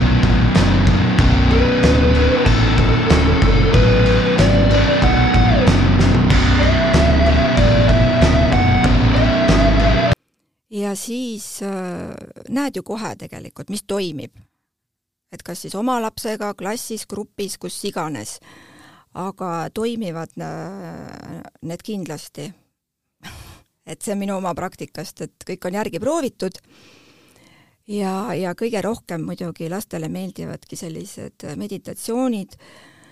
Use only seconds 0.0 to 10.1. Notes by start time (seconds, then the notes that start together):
Already playing: B1 F#2 B2
0.23 A1, kick, crash
0.55 F#1, snare, crash
0.87 kick, crash
1.17 B0 B1 F#2 B2, kick, crash
1.51 B4, crash
1.83 D1, snare, crash
2.14 B1 F#2 B2, crash
2.44 A1 A4, kick, crash
2.78 kick, crash
3.09 D1, snare, crash
3.42 F#1, kick, crash
3.73 A1 B1 F#2 B2 B4, kick, crash
4.06 crash
4.37 G#1 D5, snare, crash
4.69 B1 F#2 B2, crash
5.02 B1 F#5, kick, crash
5.34 A1, kick, crash
5.67 F#1, snare, crash
5.99 snare
6.15 floor tom
6.29 B0 B1 F#2 B2, kick, crash
6.60 E5, crash
6.93 D1, snare, crash
7.24 B1 F#2 B2, crash
7.57 A1 D5, kick, crash
7.88 E5, kick, crash
8.21 D1, snare, crash
8.52 F#1 F#5, kick, crash
8.83 A1 B1 F#2 B2, kick, crash
9.14 E5, crash
9.48 G#1, snare, crash
9.79 F#2 B2, crash
9.84 B1
10.08 D5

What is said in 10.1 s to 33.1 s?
ja siis äh, näed ju kohe tegelikult, mis toimib. et kas siis oma lapsega, klassis, grupis, kus iganes. Aga toimivad äh, need kindlasti et see on minu oma praktikast, et kõik on järgi proovitud ja, ja kõige rohkem muidugi lastele meeldivadki sellised meditatsioonid